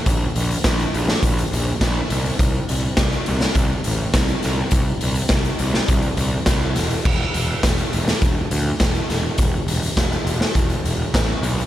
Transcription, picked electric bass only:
0.06 0.25 A#1 medium
0.36 0.55 A#1 medium
0.65 0.83 A#1 medium
0.94 1.13 A#1 medium
1.23 1.41 A#1 medium
1.52 1.71 A#1 medium
1.81 2.00 A#1 loud
2.11 2.29 C2 loud
2.39 2.58 C2 medium
2.70 2.88 C2 loud
2.98 3.16 C2 medium
3.28 3.46 C2 loud
3.55 3.74 C2 medium
3.86 4.04 A1 medium
4.14 4.33 C2 medium
4.45 4.63 C2 medium
4.72 4.91 C2 medium
5.03 5.21 C2 medium
5.30 5.49 C2 medium
5.60 5.78 C2 medium
5.89 6.07 C2 medium
6.17 6.36 C2 medium
6.46 6.78 C2 medium
6.76 6.95 E1 medium
7.05 7.24 E1 medium
7.35 7.54 E1 medium
7.63 7.82 E1 loud
7.94 8.12 E1 medium
8.22 8.41 E1 medium
8.52 8.70 D2 medium
8.81 8.99 E1 loud
9.10 9.29 E1 medium
9.39 9.57 E1 medium
9.67 9.86 E1 loud
9.97 10.16 E1 loud
10.25 10.44 E1 medium
10.56 10.74 E1 medium
10.84 11.03 E1 medium
11.14 11.33 A1 loud
11.42 11.61 B1 loud

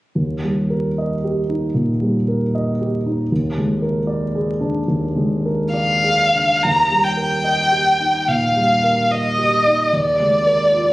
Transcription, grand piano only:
0.15 1.71 D#2 soft
0.43 0.86 G3 soft
0.70 1.12 A#4 soft
0.98 1.39 D#5 soft
1.24 1.65 G4 soft
1.49 1.90 D#4 soft
1.74 2.16 A#2 soft
2.01 2.43 G3 soft
2.28 2.69 A#4 soft
2.55 2.96 D#5 soft
2.81 3.21 G4 soft
3.06 3.31 D#4 soft
3.32 4.84 D#2 soft
3.57 3.98 G#3 soft
3.82 4.23 A#4 soft
4.07 4.50 D5 soft
4.35 4.78 G#4 soft
4.61 5.05 D4 soft
4.88 6.59 D#2 soft
5.16 5.62 G#3 soft
5.45 5.92 A#4 soft
5.73 6.23 D5 soft
6.04 6.52 G#4 soft
6.35 6.64 D4 soft
6.64 8.25 D#2 soft
6.90 7.34 G3 soft
7.17 7.61 A#4 soft
7.44 7.89 D#5 soft
7.72 8.17 G4 soft
8.00 8.45 D#4 soft
8.28 8.72 A#2 soft
8.55 9.00 G3 soft
8.84 9.28 A#4 soft
9.11 9.55 D#5 soft
9.38 9.82 G4 soft
9.67 9.94 D#4 soft
9.93 10.92 D#2 soft
10.20 10.63 G#3 soft
10.46 10.89 A#4 soft
10.72 10.92 F4 soft

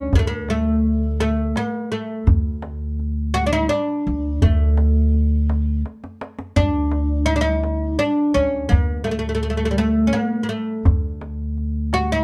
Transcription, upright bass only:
0.00 0.11 D2 medium
0.13 1.52 D2 medium
2.27 3.66 D2 medium
4.07 4.40 D2 medium
4.43 5.81 D2 medium
6.56 7.95 D2 medium
8.35 8.69 D2 medium
8.71 10.10 D2 medium
10.86 12.23 D2 medium

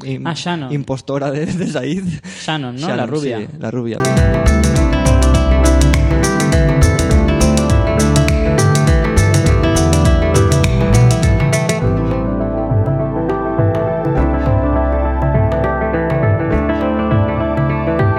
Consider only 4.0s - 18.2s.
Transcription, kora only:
4.00 4.15 E3 medium
4.00 4.49 C4 medium
4.00 4.55 D4 medium
4.00 4.92 E4 medium
4.00 5.29 G4 loud
4.05 4.33 A3 medium
4.17 4.62 E3 loud
4.34 4.75 A3 medium
4.46 5.78 A4 loud
4.63 4.81 E3 medium
4.76 5.51 A3 medium
4.93 5.34 E4 loud
5.05 6.85 C4 medium
5.22 6.90 D4 medium
5.34 5.63 E4 loud
5.51 5.93 A3 medium
5.64 5.80 E4 medium
5.81 7.28 E4 medium
5.94 6.39 A3 medium
6.11 6.51 E3 medium
6.23 7.64 G4 loud
6.40 6.69 A3 medium
6.52 6.98 E3 loud
6.69 7.11 A3 medium
6.82 8.13 A4 loud
6.99 7.16 E3 medium
7.11 7.86 A3 medium
7.28 7.69 E4 loud
7.40 9.20 C4 medium
7.57 9.25 D4 medium
7.70 7.99 E4 loud
7.87 8.28 A3 medium
7.99 8.16 E4 medium
8.16 9.63 E4 medium
8.29 8.75 A3 medium
8.46 8.86 E3 medium
8.58 9.99 G4 loud
8.75 9.04 A3 medium
8.87 9.33 E3 loud
9.04 9.46 A3 medium
9.17 10.49 A4 loud
9.34 9.51 E3 medium
9.46 10.21 A3 medium
9.63 10.05 E4 loud
9.76 10.93 B3 medium
9.93 11.61 D4 medium
10.05 10.34 E4 loud
10.22 10.63 A3 medium
10.34 10.51 E4 medium
10.51 11.10 E4 medium
10.64 11.39 A3 medium
10.81 11.87 E3 medium
10.94 12.17 B3 loud
11.11 11.98 E4 medium
11.23 12.55 A4 medium
11.40 11.52 A3 medium
11.53 11.69 A3 loud
11.69 11.81 A3 loud
11.81 12.57 A3 medium
11.98 12.40 E4 medium
12.11 13.91 C4 medium
12.27 13.95 D4 medium
12.40 12.69 E4 medium
12.57 12.99 A3 medium
12.70 12.86 E4 medium
12.87 14.33 E4 medium
12.99 13.45 A3 medium
13.16 13.57 E3 medium
13.29 14.70 G4 medium
13.46 13.75 A3 medium
13.58 14.03 E3 medium
13.75 14.17 A3 medium
13.87 15.19 A4 medium
14.04 14.22 E3 medium
14.17 14.92 A3 medium
14.34 14.75 E4 medium
14.46 16.26 C4 medium
14.63 16.31 D4 medium
14.76 15.04 E4 medium
14.92 15.34 A3 medium
15.05 15.22 E4 medium
15.22 16.69 E4 medium
15.34 15.80 A3 medium
15.51 15.92 E3 medium
15.64 17.05 G4 medium
15.81 16.10 A3 medium
15.93 16.38 E3 medium
16.10 16.52 A3 medium
16.23 17.54 A4 medium
16.40 16.57 E3 medium
16.52 17.28 A3 medium
16.69 17.10 E4 medium
16.82 18.18 C4 medium
16.99 18.18 D4 medium
17.11 17.40 E4 medium
17.28 17.69 A3 medium
17.40 17.57 E4 medium
17.57 18.18 E4 medium
17.69 18.16 A3 medium
17.87 18.18 E3 medium
17.99 18.18 G4 medium

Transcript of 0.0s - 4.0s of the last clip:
Ah, impostora de, de Said. Shannon, ¿no? La rubia. sí, la rubia.